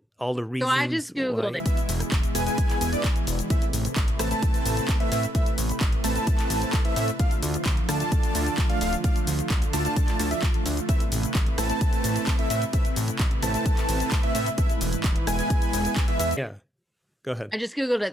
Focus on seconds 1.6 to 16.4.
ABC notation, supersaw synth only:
X:1
M:4/4
L:1/16
Q:1/4=130
K:Am
V:1 name="Supersaw synth"
[^G,B,EBe] z4 z [G,B,EB^g] [G,B,EBg]3 [G,B,EBg] [G,B,EBd] z4 | [A,CEBe] z4 z [A,CEBa] [A,CEBa]6 [A,CEBe] [A,CEBe] z | [A,CEBe] z4 z [A,CEBa] [A,CEBa]6 [A,CEBe] [A,CEBe] z | [A,DFdf] z4 z [A,DFda] [A,DFda]6 [A,DFdf] [A,DFdf] z |
[A,DFdf] z4 z [A,DFda] [A,DFda]3 [A,DFda] [A,DFde] z4 | [A,CEBe] z4 z [A,CEBa] [A,CEBa]6 [A,CEBe] [A,CEBe] z | [A,CEBe] z4 z [A,CEBa] [A,CEBa]6 [A,CEBe] [A,CEBe] z | [^G,B,EBe] z4 z [G,B,EB^g] [G,B,EBg]6 [G,B,EBe] [G,B,EBe] z |]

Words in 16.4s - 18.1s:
yeah go ahead I just googled it.